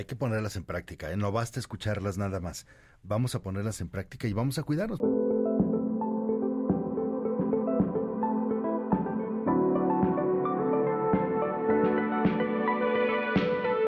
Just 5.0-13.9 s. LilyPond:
<<
  \new Staff \with { instrumentName = "Clean electric guitar" } { \time 4/4 \key a \dorian \tempo 4 = 108 a'16 r16 a'16 e''16 r16 a'16 r16 a''16 r16 a'16 g'16 r16 g'16 r16 a'16 r16 | a'16 r16 a'16 e''16 r16 a'16 r16 a''16 r16 a'16 e'16 r16 a''16 g'16 a'16 r16 | d''16 r16 d''16 a''16 r16 d''16 r16 d'''16 r16 d''16 c''16 r16 c''16 r16 d''16 r16 | b'16 r16 b'16 fis''16 r16 b'16 r16 b''16 r16 b'16 a'16 r16 a'16 r16 b'16 r16 | }
  \new Staff \with { instrumentName = "Analog synth lead" } { \time 4/4 \key a \dorian r1 | r1 | fis'2 a'2 | a'4. r8 b'4. a'8 | }
  \new Staff \with { instrumentName = "String section" } { \time 4/4 \key a \dorian <a c' g' b'>1~ | <a c' g' b'>1 | <d c' e' fis'>1 | <b a' d''>1 | }
  \new Staff \with { instrumentName = "Grand piano" } { \time 4/4 \key a \dorian <a c' g' b'>1~ | <a c' g' b'>1 | <fis c' d' e' b''>1 | <a d' fis' b'>1 | }
  \new DrumStaff \with { instrumentName = "Drums" } \drummode { \time 4/4 r4 sn4 r4 sn4 | r16 sn8. sn4 r4 sn4 | r4 sn4 r4 sn4 | r16 sn8. sn4 r4 sn4 | }
>>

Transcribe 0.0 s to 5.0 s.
hay que ponerlas en práctica. ¿eh? No basta escucharlas nada más. Vamos a ponerlas en práctica y vamos a cuidarnos